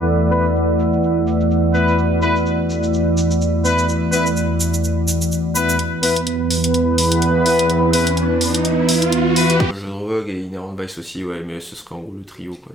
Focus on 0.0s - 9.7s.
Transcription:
Already playing: analog synth pad E2 E3 A3 D5, ambient pad E4 B4 F#5 E6
0.08 cabasa
0.31 horn section B3 E4 B4, cabasa
0.45 cabasa
0.56 cabasa
0.79 cabasa
0.93 cabasa
1.03 cabasa
1.27 cabasa
1.41 cabasa
1.51 cabasa
1.74 horn section B3 E4 B4, cabasa
1.88 cabasa
1.98 cabasa
2.22 horn section B3 E4 B4, cabasa
2.36 cabasa
2.46 cabasa
2.70 cabasa
2.83 cabasa
2.94 cabasa
3.17 cabasa
3.31 cabasa
3.41 cabasa
3.65 horn section B3 E4 B4, cabasa
3.78 cabasa
3.89 cabasa
4.12 horn section B3 E4 B4, cabasa
4.26 cabasa
4.36 cabasa
4.60 cabasa
4.74 cabasa
4.84 cabasa
5.08 cabasa
5.21 cabasa
5.32 cabasa
5.55 horn section B3 E4 B4, cabasa
5.69 cabasa
5.79 analog synth pad E2 E3 B3 B4, closed hi-hat, riser
6.03 horn section B3 E4 B4, open hi-hat
6.16 closed hi-hat
6.27 closed hi-hat
6.50 open hi-hat
6.64 closed hi-hat
6.74 closed hi-hat
6.98 open hi-hat
7.12 closed hi-hat
7.22 closed hi-hat
7.46 horn section B3 E4 B4, open hi-hat
7.59 closed hi-hat
7.70 closed hi-hat
7.93 horn section B3 E4 B4, open hi-hat
8.07 closed hi-hat
8.17 closed hi-hat
8.41 open hi-hat
8.54 closed hi-hat
8.65 closed hi-hat
8.89 open hi-hat
9.02 closed hi-hat
9.12 closed hi-hat
9.36 horn section B3 E4 B4, open hi-hat
9.50 closed hi-hat
9.60 analog synth pad A4, kick, closed hi-hat

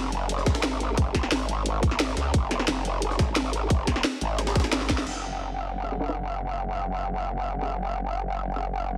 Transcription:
Already playing: wobble bass F#1
0.12 closed hi-hat
0.29 closed hi-hat
0.38 snare
0.46 wobble bass G#1, kick, snare, closed hi-hat
0.55 snare, closed hi-hat
0.63 snare, closed hi-hat
0.80 closed hi-hat
0.97 wobble bass F#1, kick, closed hi-hat
1.15 kick, snare, closed hi-hat
1.23 snare
1.32 wobble bass G#1, snare, closed hi-hat, open hi-hat
1.49 closed hi-hat
1.66 closed hi-hat
1.83 kick, closed hi-hat
1.91 snare
2.00 snare, closed hi-hat
2.08 closed hi-hat
2.17 wobble bass C#2, snare, closed hi-hat
2.34 wobble bass F#1, kick, closed hi-hat
2.51 snare, closed hi-hat
2.59 snare
2.68 wobble bass F#1, snare, closed hi-hat
2.85 closed hi-hat
3.02 closed hi-hat
3.11 snare
3.19 wobble bass G#1, kick, snare, closed hi-hat
3.36 snare, closed hi-hat
3.53 closed hi-hat
3.70 wobble bass F#1, kick, closed hi-hat
3.87 kick, snare, closed hi-hat
3.96 snare
4.04 snare, closed hi-hat, open hi-hat
4.21 wobble bass G#1, closed hi-hat
4.38 snare, closed hi-hat
4.47 snare, closed hi-hat
4.55 kick, snare, closed hi-hat
4.60 snare, closed hi-hat
4.64 snare, closed hi-hat
4.73 snare, closed hi-hat
4.81 snare, closed hi-hat
4.90 kick, snare, closed hi-hat
4.98 snare
5.07 wobble bass F#1, crash
5.83 snare
5.92 snare
6.00 snare
6.09 snare
6.26 closed hi-hat
6.43 closed hi-hat
7.11 closed hi-hat
7.45 closed hi-hat
7.62 snare
7.79 closed hi-hat
7.96 closed hi-hat
8.13 closed hi-hat
8.31 closed hi-hat
8.48 closed hi-hat
8.56 snare
8.65 closed hi-hat
8.90 closed hi-hat

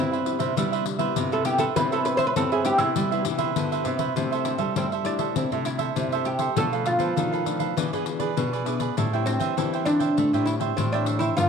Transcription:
Already playing: nylon-string guitar G2 G3 B3 C4 E4, cavaquinho E4 B4 C5, oud E4
0.00 cavaquinho E5
0.12 cavaquinho B4 C5 E5, pandeiro
0.26 nylon-string guitar G3 B3 E4, pandeiro
0.39 nylon-string guitar C3, cavaquinho B4 C5 E5, pandeiro
0.56 nylon-string guitar C3 G3 B3 E4, cavaquinho E4 B4 C5 E5, pandeiro
0.72 cavaquinho B4 C5 E5, pandeiro
0.85 muted cavaquinho stroke, pandeiro
0.99 nylon-string guitar G3 B3 E4, cavaquinho B4 C5 E5, pandeiro
1.16 nylon-string guitar G2 C3, pandeiro
1.32 oud A4, cavaquinho B4 C5 E5, pandeiro
1.45 nylon-string guitar G3 B3 E4, cavaquinho E4 B4 C5 E5, oud G4, pandeiro
1.58 oud A4, cavaquinho B4 C5 E5, pandeiro
1.76 nylon-string guitar C3 G3 B3 E4, cavaquinho E4 B4 C5 E5, oud B4, pandeiro
1.92 oud A4, cavaquinho B4 C5 E5, pandeiro
2.05 oud B4, pandeiro
2.17 cavaquinho B4 C5 E5, oud C5, pandeiro
2.27 oud B4
2.36 nylon-string guitar G2 G3 B3 C4 E4, cavaquinho E4 B4 C5 E5, oud A4, pandeiro
2.52 oud G#4, cavaquinho B4 C5 E5, pandeiro
2.65 nylon-string guitar G3 B3 E4, oud G4, pandeiro
2.78 nylon-string guitar C3, oud E4, cavaquinho B4 C5 E5, pandeiro
2.96 nylon-string guitar C3 G3, cavaquinho E4 B4 C5 E5, pandeiro
3.11 nylon-string guitar G3 B3 E4, cavaquinho B4 C5 E5, pandeiro
3.25 nylon-string guitar E3 G3 B3 E4, muted cavaquinho stroke, pandeiro
3.38 cavaquinho B4 C5 E5, pandeiro
3.56 nylon-string guitar G2 D3 G3 B3 E4, pandeiro
3.72 cavaquinho B4 C5 E5, pandeiro
3.85 nylon-string guitar C3, cavaquinho E4 B4 C5 E5, pandeiro
3.98 cavaquinho B4 C5 E5, pandeiro
4.16 nylon-string guitar C3 G3 A3 E4, cavaquinho E4 A4 C5 E5, pandeiro
4.32 cavaquinho A4 C5 E5, pandeiro
4.45 oud C4, pandeiro
4.58 nylon-string guitar G3, cavaquinho A4 C5 E5, pandeiro
4.75 nylon-string guitar G2 G3 A3 E4, oud C4, cavaquinho E4 A4 C5 E5, pandeiro
4.92 cavaquinho A4 C5 E5, pandeiro
5.04 nylon-string guitar G3 A3 E4, oud D4, pandeiro
5.19 cavaquinho A4 C5 E5, pandeiro
5.36 nylon-string guitar C3 C4, cavaquinho E4 A4 C5 E5, pandeiro
5.52 nylon-string guitar C3 G3 A3 E4, cavaquinho A4 C5 E5, pandeiro
5.65 oud E4, muted cavaquinho stroke, pandeiro
5.79 cavaquinho A4 C5 E5, pandeiro
5.96 nylon-string guitar G2 C3 G3 A3 E4, pandeiro
6.12 cavaquinho A4 C5 E5, pandeiro
6.25 cavaquinho E4 A4 C5 E5, oud G4, pandeiro
6.39 cavaquinho A4 C5 E5, pandeiro
6.56 nylon-string guitar B2 F3 A3 D4, cavaquinho D4 A4 B4 F5, oud A4, pandeiro
6.72 nylon-string guitar F3 A3 D4, cavaquinho A4 B4 F5, pandeiro
6.86 oud F4, pandeiro
6.99 nylon-string guitar F3, cavaquinho A4 B4 F5, pandeiro
7.16 nylon-string guitar B2 D#3 F3 A3 D4, cavaquinho D4 A4 B4 F5, pandeiro
7.32 cavaquinho A4 B4 F5, pandeiro
7.45 nylon-string guitar F3 A3 D4, pandeiro
7.59 cavaquinho A4 B4 F5, pandeiro
7.77 nylon-string guitar E3 B3 D4 G#4, cavaquinho E4 G#4 B4 D5, pandeiro
7.93 nylon-string guitar E3 B3 D4 G#4, cavaquinho G#4 B4 D5, pandeiro
8.06 muted cavaquinho stroke, pandeiro
8.19 cavaquinho G#4 B4 D5, pandeiro
8.37 nylon-string guitar B2 B3 D4 G#4, pandeiro
8.53 cavaquinho G#4 B4 D5, pandeiro
8.66 nylon-string guitar B3 D4 G#4, cavaquinho E4 G#4 B4 D5, pandeiro
8.79 cavaquinho G#4 B4 D5, pandeiro
8.97 nylon-string guitar A2 G3 C4 E4, cavaquinho A4 C5 E5 G5, pandeiro
9.13 nylon-string guitar G3 C4 E4, cavaquinho C5 E5 G5, pandeiro
9.26 oud C4, pandeiro
9.40 nylon-string guitar E3, cavaquinho C5 E5 G5, pandeiro
9.57 nylon-string guitar E3 G3 C4 E4, cavaquinho A4 C5 E5 G5, pandeiro
9.73 cavaquinho C5 E5 G5, pandeiro
9.85 nylon-string guitar G3 C4 E4, oud D4, pandeiro
9.99 cavaquinho C5 E5 G5, pandeiro
10.17 nylon-string guitar A2 A3, cavaquinho A4 C5 E5 G5, pandeiro
10.33 nylon-string guitar A2 G3 C4 E4, cavaquinho C5 E5 G5, pandeiro
10.46 oud E4, muted cavaquinho stroke, pandeiro
10.60 cavaquinho C5 E5 G5, pandeiro
10.77 nylon-string guitar A2 E3 G3 C4 E4, oud C4, pandeiro
10.93 oud D4, cavaquinho C5 E5 G5, pandeiro
11.06 cavaquinho A4 C5 E5 G5, pandeiro
11.19 oud E4, cavaquinho C5 E5 G5, pandeiro
11.37 nylon-string guitar G2 F3 A#3 D4, oud F4, cavaquinho F4 A#4 D5 G5, pandeiro

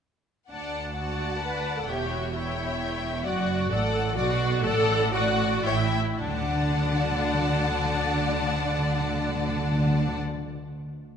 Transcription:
0.51 cello section D2, double bass section D2, viola section D4, violin section D5 F#5 A5
0.97 viola section F#4, violin section D5 F#5 A5
1.43 viola section B4
1.79 viola section A4
1.89 double bass section E1, cello section E2, viola section G4, violin section C#5 E5 G5
2.12 viola section F#4
2.34 viola section E4, violin section C#5 E5 G5
3.25 double bass section F#1, cello section F#2, viola section F#4, violin section D5 F#5
3.70 double bass section A1, cello section A2, viola section A4, violin section D5 F#5
4.16 double bass section B1, cello section B2, viola section F#4, violin section D5 F#5
4.64 double bass section A1, cello section A2, timpani A2, viola section A4, violin section D5 F#5
5.14 viola section F#4, violin section D5 F#5
5.65 double bass section A1, cello section A2, viola section E4, violin section C#5 E5 G5
6.19 double bass section D2, cello section D3, timpani D3, viola section D4, violin section D5 F#5 A5
6.27 timpani D3
6.34 timpani D3
6.41 timpani D3
6.48 timpani D3
6.55 timpani D3
6.63 timpani D3
6.70 timpani D3
6.77 timpani D3
6.84 timpani D3
6.91 timpani D3
6.98 timpani D3
7.05 timpani D3
7.12 timpani D3
7.19 timpani D3
7.27 timpani D3
7.35 timpani D3
7.42 timpani D3
7.49 timpani D3
7.57 timpani D3
7.64 timpani D3
7.71 timpani D3
7.78 timpani D3
7.85 timpani D3
7.93 timpani D3
7.99 timpani D3
8.06 timpani D3
8.13 timpani D3
8.21 timpani D3
8.28 timpani D3
8.34 timpani D3
8.42 timpani D3
8.50 timpani D3
8.57 timpani D3
8.64 timpani D3
8.71 timpani D3
8.78 timpani D3
8.86 timpani D3
8.93 timpani D3
9.00 timpani D3
9.07 timpani D3
9.15 timpani D3
9.21 timpani D3
9.28 timpani D3
9.35 timpani D3
9.42 timpani D3
9.49 timpani D3
9.57 timpani D3
9.64 timpani D3
9.71 timpani D3
9.79 timpani D3
9.86 timpani D3
9.93 timpani D3
10.00 timpani D3
10.07 timpani D3
10.14 timpani D3
10.21 timpani D3
10.28 timpani D3
10.35 timpani D3

